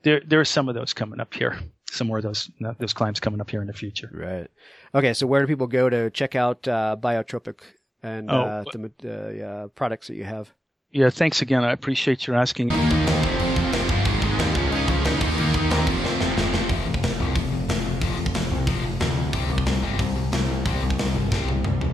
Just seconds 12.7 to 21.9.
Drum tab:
CC |x-x-x-x-x-x-x-x-|x-x-x-x-x-x-x-x-|x-x-x-x---------|----------------|
HH |----------------|----------------|----------------|o---o---o---o---|
SD |----o-------o---|----o-------o---|----o---o-o-o-o-|----o-------o---|
T1 |----------------|----------------|----------------|----------------|
T2 |----------------|----------------|----------------|----------------|
FT |----------------|----------------|----------------|----------------|
BD |--o---o---o---o-|o-o---o---o---o-|--o---o---------|o--o----o-------|

CC |----------------|----------------|----------------|
HH |o---o---o---o---|o---o---o---o---|o---o-----------|
SD |----o-------o---|----o-------o---|----o---o-------|
T1 |----------------|----------------|----------o-----|
T2 |----------------|----------------|------------o---|
FT |----------------|----------------|--------------o-|
BD |o--o----o-------|o--o----o-------|o--o----o-------|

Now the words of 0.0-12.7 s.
there, there are some of those coming up here some more of those those climbs coming up here in the future. Right. Okay. So where do people go to check out uh, Biotropic and oh, uh, the uh, products that you have? Yeah. Thanks again. I appreciate your asking.